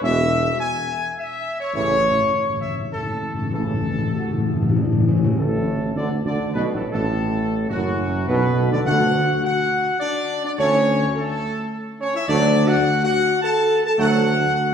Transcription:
0.01 tuba E1, trombone section B2 E3, french horn section G#3 E4, trumpet section E5
0.59 trumpet section G#5
1.18 trumpet section E5
1.61 trumpet section C#5
1.73 tuba A1, timpani A2, trombone section C#3 E3, french horn section A3 E4, trumpet section C#5
1.82 timpani A2
1.89 timpani A2
1.97 timpani A2
2.05 timpani A2
2.12 timpani A2
2.19 timpani A2
2.28 timpani A2
2.35 timpani A2
2.42 timpani A2
2.49 timpani A2
2.57 timpani A2
2.61 timpani A2, trumpet section E5
2.72 timpani A2
2.79 timpani A2
2.87 timpani A2, trumpet section A4
2.95 timpani A2
3.03 timpani A2
3.10 timpani A2
3.18 timpani A2
3.26 timpani A2
3.34 timpani A2
3.41 timpani A2
3.50 tuba A1, timpani A2, trombone section C#3 E3, french horn section A3 E4, trumpet section A4
3.58 timpani A2
3.65 timpani A2
3.74 timpani A2
3.82 timpani A2
3.91 timpani A2
3.99 timpani A2
4.07 timpani A2
4.14 timpani A2, french horn section F#4
4.22 timpani A2
4.31 timpani A2
4.38 timpani A2
4.45 timpani A2, french horn section E4
4.54 timpani A2
4.62 timpani A2
4.69 timpani A2
4.76 timpani A2, french horn section D4
4.85 timpani A2
4.92 timpani A2
5.00 timpani A2
5.06 timpani A2, french horn section C#4
5.17 timpani A2
5.24 timpani A2
5.36 tuba A1, trombone section A2, timpani D3, french horn section A3, trumpet section A4
5.96 tuba D2, trombone section D3, french horn section D4, trumpet section D5
6.25 tuba D2, trombone section D3, french horn section D4, trumpet section D5
6.53 tuba B1, trombone section B2, french horn section B3, trumpet section B4
6.73 tuba A1, trombone section A2, french horn section A3, trumpet section A4
6.91 tuba A1, trombone section A2, french horn section A3, trumpet section A4
7.69 tuba F#1, trombone section F#2, french horn section F#3, trumpet section F#4
8.27 tuba B1, trombone section B2, french horn section B3, trumpet section B4
8.70 tuba D2, trombone section D3, french horn section D4, trumpet section D5
8.85 tuba D2, timpani D3, trombone section D3 A3, french horn section F#4, trumpet section F#5
9.43 french horn section F#4, trumpet section F#5
9.99 french horn section D4, trumpet section D5
10.44 french horn section D4, trumpet section D5
10.57 tuba D2, trombone section A2 A3, french horn section C#4, trumpet section C#5
11.14 french horn section A3, trumpet section A4
12.00 french horn section C#4, trumpet section C#5
12.14 french horn section E4, trumpet section E5
12.28 tuba D2, trombone section F#3 A3, french horn section D4, trumpet section D5
12.66 french horn section F#4, trumpet section F#5
13.03 french horn section F#4, trumpet section F#5
13.42 french horn section A4, trumpet section A5
13.84 french horn section A4, trumpet section A5
13.98 tuba D2, trombone section F#3 A3, french horn section F#4, trumpet section F#5

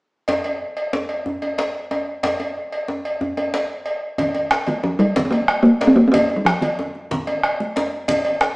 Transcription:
0.28 cowbell, djembe slap, djembe bass
0.44 cowbell, djembe tone
0.77 cowbell
0.93 djembe slap, djembe tone
1.09 cowbell
1.26 djembe bass
1.42 cowbell, djembe tone
1.58 cowbell, djembe slap
1.91 cowbell, djembe tone
2.23 cowbell, djembe slap, djembe bass
2.40 cowbell, djembe tone
2.72 cowbell
2.88 djembe tone
3.05 cowbell
3.21 djembe bass
3.37 cowbell, djembe tone
3.54 cowbell, djembe slap
3.86 cowbell
4.18 bombo low, cowbell, djembe bass, low conga
4.34 cowbell, djembe tone
4.51 bombo rim, djembe slap
4.66 talking drum D#3, cowbell, high conga
4.83 talking drum F3, djembe tone
4.99 talking drum G3, cowbell, djembe slap, high conga
5.16 bombo low, djembe slap, djembe bass, low conga
5.25 talking drum C4
5.31 talking drum A#3, cowbell, djembe tone, high conga
5.48 bombo rim, cowbell
5.63 talking drum A#3, high conga
5.81 cowbell, djembe slap, djembe tone
5.87 talking drum C4
5.96 talking drum A#3
6.08 talking drum C4
6.12 talking drum A#3, bombo low, cowbell, low conga, djembe bass
6.30 djembe tone
6.36 talking drum G3
6.45 talking drum F3, bombo rim, djembe slap
6.61 talking drum D#3, cowbell, high conga
6.79 djembe tone
6.95 djembe slap, high conga
7.11 bombo low, djembe slap, low conga, djembe bass
7.27 cowbell, djembe tone, high conga
7.43 bombo rim, cowbell
7.60 high conga
7.76 cowbell, djembe slap, djembe tone
8.08 bombo low, cowbell, djembe bass, low conga
8.24 cowbell, djembe tone
8.41 bombo rim, djembe slap

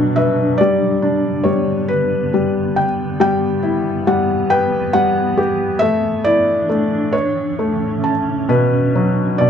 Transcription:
Already playing: ambient pad B2 F#3 D4, felt piano B2 F#3 D4 F#5
0.16 felt piano B4 E5
0.58 ambient pad G2 D3 B3, felt piano G3 D5
1.02 felt piano D4
1.44 felt piano G3 C#5
1.88 felt piano B4
2.34 felt piano G3
2.76 felt piano G5
3.20 ambient pad E3 B3, felt piano G3 G5
3.63 felt piano E4
4.07 felt piano G3 F#5
4.50 felt piano B4 G5
4.93 felt piano G3 F#5
5.37 felt piano G4
5.79 ambient pad A2 E3 D4, felt piano A3 E5
6.24 felt piano E4 D5
6.69 felt piano A3
7.12 ambient pad C#4, felt piano C#5
7.59 felt piano A3
8.04 felt piano A5
8.49 ambient pad B2 F#3 D4, felt piano B2 B4
8.95 felt piano F#3
9.38 felt piano B2 D5

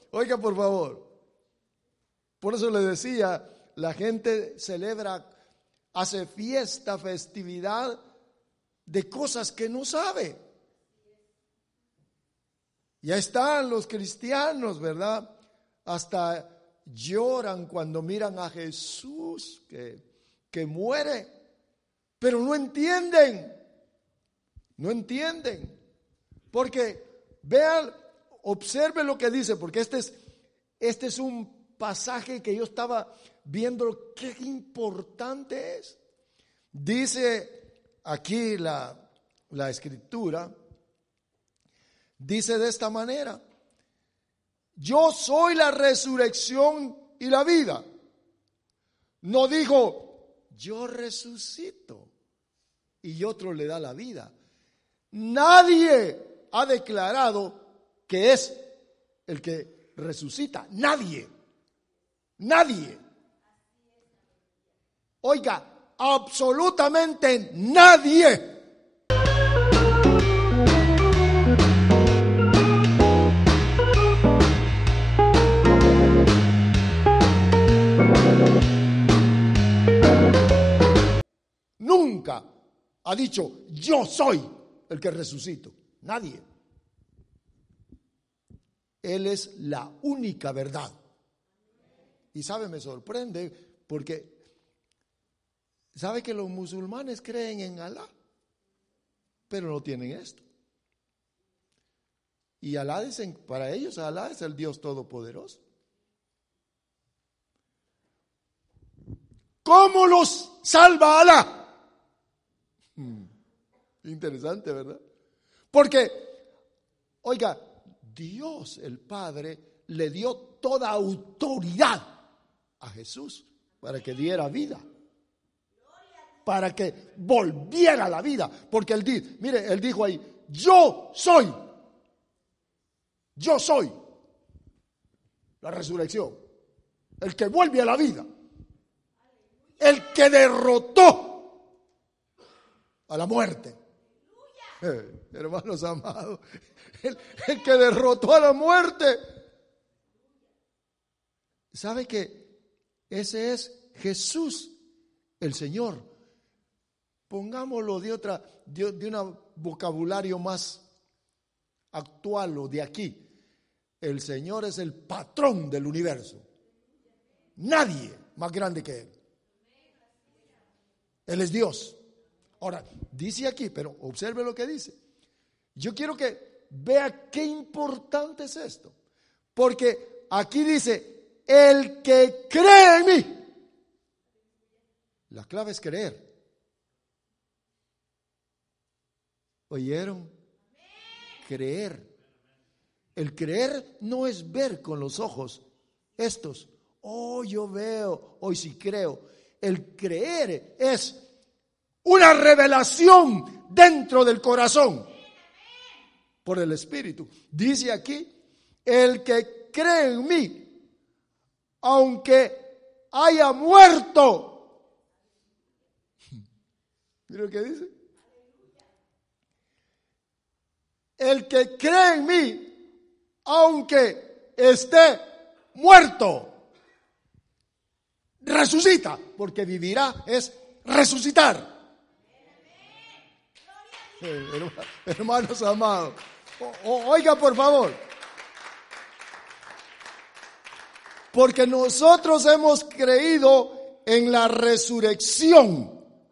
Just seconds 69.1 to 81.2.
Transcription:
Already playing: tonewheel organ G#1
69.10 tonewheel organ C5
69.25 tonewheel organ A#1 C#5, kick, ride
69.56 tonewheel organ B4
69.72 tonewheel organ B1 A#4, kick, snare, hi-hat pedal, ride
70.03 hollow-body jazz guitar G3 C#4 F#4, tonewheel organ A4, ride
70.18 tonewheel organ A1 G4, kick, ride
70.51 tonewheel organ B3
70.66 tonewheel organ C#2, kick, snare, hi-hat pedal, ride
70.70 tonewheel organ E4
70.97 tonewheel organ G4, ride
71.12 tonewheel organ D#2 F#4, kick, ride
71.46 tonewheel organ B3
71.59 tonewheel organ F#2, kick, snare, hi-hat pedal, ride
71.90 hollow-body jazz guitar G#3 B3 F#4 A#4, ride
72.06 tonewheel organ G#2, kick, ride
72.38 tonewheel organ A#4
72.53 tonewheel organ A#2 G#4, kick, snare, hi-hat pedal, ride
72.84 ride
72.99 tonewheel organ F2, hollow-body jazz guitar F3 B3 D#4 G#4, kick, ride
73.46 tonewheel organ D#2, kick, snare, hi-hat pedal, ride
73.62 tonewheel organ B1
73.77 tonewheel organ G#1 B4
73.93 tonewheel organ A#1 G#4, kick, ride
74.24 hollow-body jazz guitar G#3 B3 D4
74.40 tonewheel organ D2, kick, snare, hi-hat pedal, ride
74.56 tonewheel organ A#1
74.72 tonewheel organ G#1
74.87 tonewheel organ A#1, kick, ride
75.19 hollow-body jazz guitar G#4
75.34 tonewheel organ B1, hollow-body jazz guitar A#4, kick, snare, hi-hat pedal, ride
75.64 tonewheel organ F3 G#3 A#3 C#4 F4, hollow-body jazz guitar A#4, ride
75.80 tonewheel organ C#2, kick, ride
76.27 tonewheel organ G#2, kick, snare, hi-hat pedal, ride
76.74 tonewheel organ G2, kick, ride
76.91 tonewheel organ E2
77.06 tonewheel organ C2, hollow-body jazz guitar G#4
77.21 tonewheel organ F#2, hollow-body jazz guitar A#4, kick, snare, hi-hat pedal, ride
77.52 hollow-body jazz guitar A#4, ride
77.68 tonewheel organ A#2, kick, ride
77.98 tonewheel organ E3 G3 A#3 C4 F#4
78.14 tonewheel organ C3, kick, snare, hi-hat pedal, ride
78.46 ride
78.61 tonewheel organ B2, kick, ride
79.09 tonewheel organ A#2, kick, snare, hi-hat pedal, ride
79.55 tonewheel organ G#2, kick, ride
79.88 hollow-body jazz guitar A#4
80.02 tonewheel organ F#2 D#3 A#3 B3 C#4 F#4, hollow-body jazz guitar D#5, kick, snare, hi-hat pedal, ride
80.33 hollow-body jazz guitar C5, snare, ride
80.49 tonewheel organ F2, hollow-body jazz guitar C#5, kick, ride
80.80 hollow-body jazz guitar B4, snare
80.95 tonewheel organ G#1, hollow-body jazz guitar C#5, kick, snare, hi-hat pedal, ride

